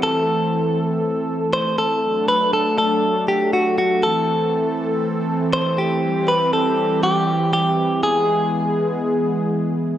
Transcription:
Already playing: E3 C4
0.03 A3 A4
1.53 C5
1.78 A4
2.03 F#3 D4 A4
2.28 B4
2.53 A4
2.78 A4
3.28 G4
3.53 F#4
3.78 F#4
4.03 E3 C4 A4
5.53 C5
5.78 G4
6.03 G3 G4
6.28 B4
6.53 A4
7.03 G4
7.53 G4
8.03 G#3 B3 G#4

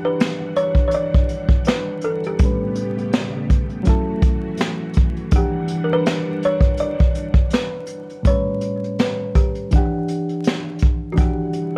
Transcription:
Already playing: E3 G3 D4 G4 F#5
0.05 B4
0.20 snare, closed hi-hat
0.56 C#5, closed hi-hat
0.75 kick, closed hi-hat
0.88 C#5, closed hi-hat
0.94 D5
1.14 kick
1.29 closed hi-hat
1.49 kick, closed hi-hat
1.65 B4, snare, closed hi-hat
2.01 A4, closed hi-hat
2.24 G4, closed hi-hat
2.39 A2 C#3 G3 A3 B3 G4, kick, closed hi-hat
2.43 C#4 B4
2.75 closed hi-hat
2.98 closed hi-hat
3.13 snare, closed hi-hat
3.50 kick, closed hi-hat
3.70 closed hi-hat
3.83 E3 F#3 C#4 F#4, closed hi-hat
3.87 E4 A4, kick
4.22 kick, closed hi-hat
4.57 snare, closed hi-hat
4.93 kick, closed hi-hat
5.16 closed hi-hat
5.31 E3 G3 D4 F#5, kick, closed hi-hat
5.36 G4 F#5
5.68 closed hi-hat
5.84 A#4
5.93 B4
6.06 snare, closed hi-hat
6.42 C#5, closed hi-hat
6.61 kick, closed hi-hat
6.77 D5, closed hi-hat
7.00 kick
7.15 closed hi-hat
7.34 kick
7.50 B4, snare, closed hi-hat
7.86 closed hi-hat
8.09 closed hi-hat
8.23 A2 G3, kick, closed hi-hat
8.27 C#4 B4 C#5
8.61 closed hi-hat
8.84 closed hi-hat
8.99 B4, snare, closed hi-hat
9.35 G4, kick, closed hi-hat
9.55 closed hi-hat
9.71 E3 D4, kick, closed hi-hat
9.76 G4 F#5
10.08 closed hi-hat
10.29 closed hi-hat
10.44 snare, closed hi-hat
10.79 kick, closed hi-hat
11.12 E3 D4 F#4
11.17 D3 G3 E4 G4 F#5, kick, closed hi-hat
11.53 closed hi-hat

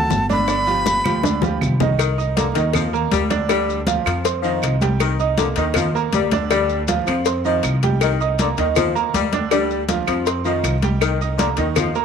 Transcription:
Already playing: F#3 F#4 A4 A5
0.10 G1, high bongo, low bongo, high conga, maracas
0.29 D3 D4 D5 B5, high bongo, high conga, maracas
0.48 D3 D4 D5, high bongo, high conga, claves, maracas
0.67 F3 F4 G4, high bongo, high conga, maracas
0.86 high bongo, high conga, maracas
1.04 D2 F3 F4 G4, high conga, claves, maracas
1.23 D3 D4 D5, high bongo, high conga, maracas
1.42 F3 F4 G4, low bongo, high conga, maracas
1.61 C2, low conga, claves, maracas
1.80 D#3 D#4 D#5, low bongo, low conga, maracas
1.98 D#3, cowbell, high conga, claves, maracas
2.18 D#4 D#5 D#6, high conga, maracas
2.37 D3 A#3 A#4 A#5, cowbell, high conga, maracas
2.54 D#2 D#3 D#4 D#5, cowbell, high conga, maracas
2.73 F3, cowbell, high conga, low conga, claves, maracas
2.93 A#3 A#4 A#5, high conga, maracas
3.11 D2 G3, cowbell, high conga, maracas
3.30 D3 D4 D5, cowbell, high conga, maracas
3.49 D3 G3 D4 D5, cowbell, high conga, claves, maracas
3.69 high conga, maracas
3.87 F3 F4 F5, cowbell, high conga, maracas
4.05 F2 F3, cowbell, high conga, claves, maracas
4.25 C4 C5 C6, cowbell, high conga, maracas
4.43 D#3 F3 D#4 D#5, high conga, maracas
4.62 C2, cowbell, high conga, claves, maracas
4.81 G3 G4 G5, cowbell, high conga, maracas
5.00 D#3, cowbell, high conga, claves, maracas
5.19 D#4 D#5 D#6, high conga, maracas
5.38 D3 A#3 A#4 A#5, cowbell, high conga, maracas
5.56 D#2 D#3 D#4 D#5, cowbell, high conga, maracas
5.74 F3, cowbell, high conga, low conga, claves, maracas
5.94 A#3 A#4 A#5, high conga, maracas
6.13 D2 G3, cowbell, high conga, maracas
6.31 D3 D4 D5, cowbell, high conga, maracas
6.50 D3 G3 D4 D5, cowbell, high conga, claves, maracas
6.69 high conga, maracas
6.88 F3 F4 F5, cowbell, high conga, maracas
7.07 F2 F3, cowbell, high conga, claves, maracas
7.25 C4 C5 C6, cowbell, high conga, maracas
7.45 D#3 F3 D#4 D#5, high conga, maracas
7.63 C2, cowbell, high conga, claves, maracas
7.83 G3 G4 G5, cowbell, high conga, maracas
8.01 D#3, cowbell, high conga, claves, maracas
8.20 D#4 D#5 D#6, high conga, maracas
8.39 D3 A#3 A#4 A#5, cowbell, high conga, maracas
8.57 D#2 D#3 D#4 D#5, cowbell, high conga, maracas
8.76 F3, cowbell, high conga, low conga, claves, maracas
8.95 A#3 A#4 A#5, high conga, maracas
9.13 D2 G3, cowbell, high conga, maracas
9.33 D3 D4 D5, cowbell, high conga, maracas
9.51 D3 G3 D4 D5, cowbell, high conga, claves, maracas
9.71 high conga, maracas
9.89 F3 F4 F5, cowbell, high conga, maracas
10.07 F2 F3, cowbell, high conga, claves, maracas
10.26 C4 C5 C6, cowbell, high conga, maracas
10.44 D#3 F3 D#4 D#5, high conga, maracas
10.63 C2, cowbell, high conga, claves, maracas
10.82 G3 G4 G5, cowbell, high conga, maracas
11.00 D#3, cowbell, high conga, claves, maracas
11.21 D#4 D#5 D#6, high conga, maracas
11.38 D3 A#3 A#4 A#5, cowbell, high conga, maracas
11.57 D#2 D#3 D#4 D#5, cowbell, high conga, maracas
11.76 F3, cowbell, high conga, low conga, claves, maracas
11.95 A#3 A#4 A#5, high conga, maracas

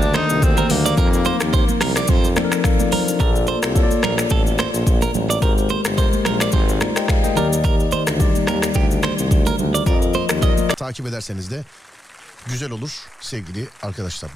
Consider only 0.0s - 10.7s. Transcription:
Already playing: D2 D#3 A#3 D4 G4
0.02 shaker
0.13 D#3 A#3 D4 D#4 A4 C5, finger snap, cross-stick, high conga, shaker
0.22 A#4
0.30 C2, shaker
0.42 D2 C4, kick, shaker
0.57 A#4, high conga, shaker
0.70 D2 A#3, open hi-hat, low conga, shaker
0.86 D5, shaker
0.96 F2 F3 C4 D#4 A#4, kick, shaker
1.13 shaker
1.25 C5, high conga, shaker
1.40 D#2, finger snap, cross-stick, shaker
1.53 C5, kick, shaker
1.69 high conga, shaker
1.81 C2 A#4, finger snap, cross-stick, open hi-hat, low conga, shaker
1.96 D5, finger snap, cross-stick, shaker
2.08 F2 C5, kick, low conga, shaker
2.24 shaker
2.35 F3 C4 D#4 A4 D5, finger snap, cross-stick, high conga, shaker
2.44 A#4
2.52 finger snap, cross-stick, shaker
2.64 A4 F5, finger snap, kick, cross-stick, shaker
2.80 F4 D5, high conga, shaker
2.92 D#4 A#4 C5, open hi-hat, low conga, shaker
3.07 D4 A#4, shaker
3.19 A#1 A#3 F4 A4 A#4 D5, kick, shaker
3.35 shaker
3.47 C5, high conga, shaker
3.63 C2, finger snap, cross-stick, shaker
3.74 A#3 F4 A4 C#5, kick, shaker
3.83 D5
3.91 high conga, shaker
4.03 A#1 A#4, finger snap, cross-stick, low conga, shaker
4.18 finger snap, cross-stick, shaker
4.30 A1 A4, kick, low conga, shaker
4.47 shaker
4.58 C5, finger snap, cross-stick, high conga, shaker
4.74 A#1, shaker
4.87 A#1, kick, shaker
5.02 A#4, high conga, shaker
5.14 A1, low conga, shaker
5.30 D5, shaker
5.41 G#1 G#3 G4 A#4 C5, kick, shaker
5.58 shaker
5.69 C5, high conga, shaker
5.85 G1, finger snap, cross-stick, shaker
5.96 G#3 G4 A#4 C5, kick, shaker
6.13 high conga, shaker
6.25 A#1 A#4, finger snap, cross-stick, low conga, shaker
6.40 D5, finger snap, cross-stick, shaker
6.52 G#1 C5, kick, low conga, shaker
6.68 D#4 C5, shaker
6.80 F4 D5 A#5, finger snap, cross-stick, high conga, shaker
6.96 G4 D#5 G5, finger snap, cross-stick, shaker
7.08 G#4 F5, finger snap, kick, cross-stick, shaker
7.24 A#4 D#5 G5, high conga, shaker
7.35 D#2 D#3 D#4 G4 A#4 D5, low conga, shaker
7.53 shaker
7.64 A#4, kick, shaker
7.80 shaker
7.91 C5, high conga, shaker
8.07 D2, finger snap, cross-stick, shaker
8.18 G3 D#4 G4 D5, kick, shaker
8.35 high conga, shaker
8.47 D#2 A#4, finger snap, cross-stick, low conga, shaker
8.62 finger snap, cross-stick, shaker
8.74 D2 G4, kick, low conga, shaker
8.91 shaker
9.03 C5, finger snap, cross-stick, high conga, shaker
9.18 C2, shaker
9.31 D2, kick, shaker
9.46 A#4, high conga, shaker
9.59 D2, low conga, shaker
9.74 D5, shaker
9.85 F2 F3 F4 A#4 D5, kick, shaker
9.94 D#5
10.02 shaker
10.14 C5, high conga, shaker
10.29 D#2, finger snap, cross-stick, shaker
10.41 F3 F4 A#4 D5 D#5, kick, shaker
10.50 D#5
10.57 high conga, shaker
10.69 C2 D5, finger snap, cross-stick, shaker

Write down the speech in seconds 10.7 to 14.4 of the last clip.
Takip ederseniz de güzel olur sevgili arkadaşlar.